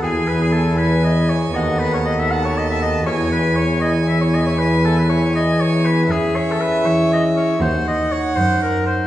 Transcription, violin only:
X:1
M:12/8
L:1/8
Q:3/8=79
K:E
V:1 name="Violin"
g3 g3 f3 a3 | g3 g6 g3 | [K:C#m] e6 f6 |]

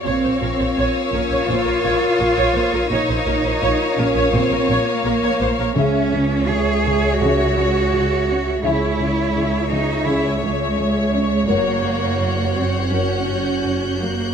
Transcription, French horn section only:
X:1
M:4/4
L:1/8
Q:1/4=84
K:Bbmix
V:1 name="French horn section"
[FB]8 | [FB]8 | [^G=e] z3 [Ge] z3 | [^G=e] z3 [Ge] z3 |
[^A^c] z3 [Ac] z3 |]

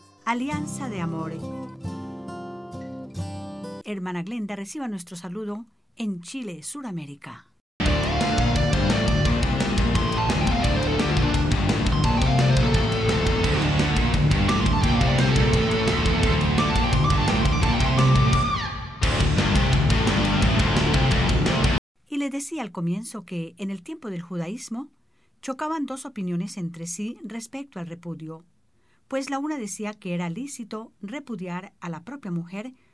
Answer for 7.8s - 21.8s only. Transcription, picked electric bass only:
X:1
M:4/4
L:1/8
Q:1/4=172
K:Dm
V:1 name="Picked electric bass" clef=bass
D,,,2 D,, B,,, D,,, G,,, A,,, D,,, | B,,, C,,2 B,,, A,,,2 D,,, E,,, | D,,,2 D,, B,,, D,,, G,,, A,,, D,,, | B,,, C,,2 B,,, A,,,2 D,,, E,,, |
D,,,2 D,, B,,, D,,, G,,, A,,, D,,, | B,,, C,,2 B,,, A,,,2 D,,, E,,, | D,,,2 D,, B,,, D,,, G,,, A,,, D,,, | B,,, C,,2 A,,, z4 |
D,,, D,,, G,,, C,, D,,, A,,, G,,,2 | A,,, D,,,2 C,, F,,, D,,, C,, E,,, |]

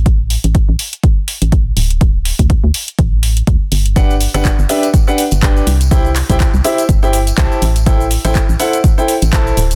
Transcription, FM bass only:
X:1
M:4/4
L:1/16
Q:"Swing 16ths" 1/4=123
K:Ador
V:1 name="FM bass" clef=bass
A,,,3 A,,, z A,,, z4 z A,,,3 D,,,2- | D,,,3 D,, z D,, z2 A,,,4 D,, z G,,,2- | G,,,3 G,,, z G,,, z4 z G,,,3 C,,2- | C,,3 C,, z C,, z2 G,,,4 C,, z A,,,2- |
A,,,3 A,,, z A,,, z4 z A,,,3 D,,,2 |]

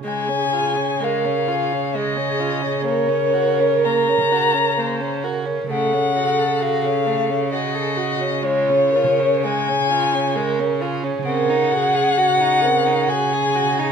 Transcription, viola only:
X:1
M:3/4
L:1/8
Q:1/4=66
K:Db
V:1 name="Viola"
A2 B A A2 | B4 c B | =A A3 _A G | F B A F B A |
B A G B A2 |]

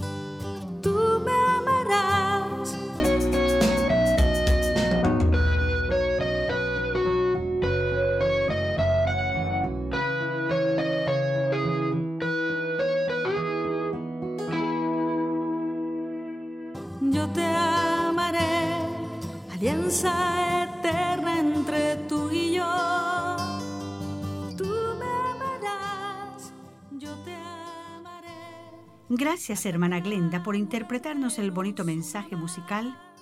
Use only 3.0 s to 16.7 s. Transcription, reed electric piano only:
X:1
M:4/4
L:1/16
Q:"Swing 16ths" 1/4=105
K:E
V:1 name="Reed electric piano"
[B,DFc]4- [B,DFc] z8 z [B,DFc]2 | z16 | z16 | z16 |
z16 | z16 |]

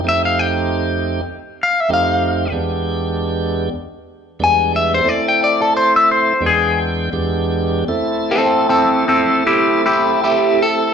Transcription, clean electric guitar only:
X:1
M:4/4
L:1/16
Q:"Swing 16ths" 1/4=91
K:Am
V:1 name="Clean electric guitar"
e f g8 f e f4 | z12 ^g2 e c | d g d A c e c2 ^G2 z6 | z2 [CA]2 [CA]2 [CA]2 [EG]2 [EG]2 [EG]2 A2 |]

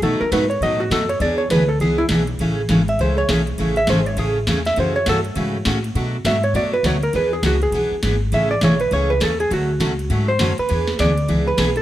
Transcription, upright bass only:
X:1
M:4/4
L:1/8
Q:"Swing" 1/4=203
K:A
V:1 name="Upright bass" clef=bass
B,, z G,,2 A,,2 F,,2 | E,,2 D,,2 C,,2 B,,,2 | A,,,2 G,,,2 C,,2 B,,,2 | A,,,2 G,,,2 A,,,2 E,,2 |
F,,2 =G,,2 ^G,,2 A,,2 | B,,2 G,,2 F,,2 D,,2 | E,,2 C,,2 B,,, z G,,,2 | A,,,2 B,,,2 C,,2 E,,2 |
D,,2 C,,2 G,,2 F,, z | E,,2 D,,2 C,,2 B,,,2 |]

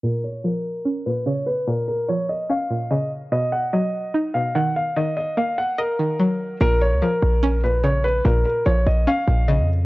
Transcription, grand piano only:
X:1
M:4/4
L:1/8
Q:1/4=146
K:Bbphr
V:1 name="Grand piano"
B d B3 c d c | B B d e f2 e z | ^d ^f d3 =f ^f =f | e e f g B4 |
B d B3 c d c | B B d e f2 e z |]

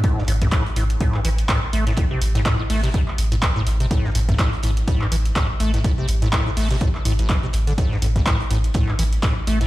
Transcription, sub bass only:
X:1
M:4/4
L:1/8
Q:"Swing 16ths" 1/4=124
K:Am
V:1 name="Sub bass" clef=bass
z A,,, z A,,, z A,,, z A,,, | z A,,, z A,,, z A,,, z A,,, | z A,,, z A,,, z A,,, z A,,, | z A,,, z A,,, z A,,, z A,,, |
z A,,, z A,,, z A,,, z A,,, |]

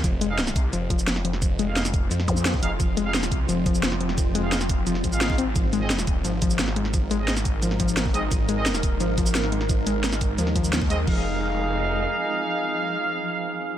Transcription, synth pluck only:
X:1
M:4/4
L:1/8
Q:1/4=174
K:Fm
V:1 name="Synth pluck" clef=bass
F, A, z2 F, F, F, F, | F, A, z2 F, F, F, F, | F, A, z2 F, F, F, F, | F, A, z2 F, F, F C |
F, A, z2 F, F, F, A, | F, A, z2 F, F, F, A, | F, A, z2 F, F, F, A, | F, A, z2 F, F, F, A, |
F, z6 z | z8 |]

